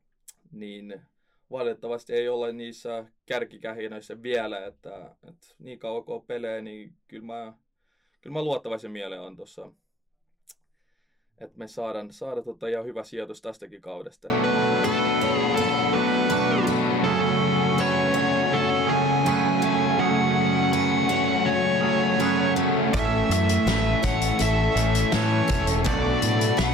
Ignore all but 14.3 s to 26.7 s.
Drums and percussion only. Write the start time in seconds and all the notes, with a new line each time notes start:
22.94 kick, closed hi-hat
23.31 closed hi-hat
23.49 closed hi-hat
23.67 snare, closed hi-hat
24.04 kick, snare, closed hi-hat
24.22 closed hi-hat
24.40 closed hi-hat
24.77 closed hi-hat
24.95 closed hi-hat
25.12 snare, closed hi-hat
25.49 kick, closed hi-hat
25.67 closed hi-hat
25.86 kick, closed hi-hat
26.22 closed hi-hat
26.41 closed hi-hat
26.59 snare, closed hi-hat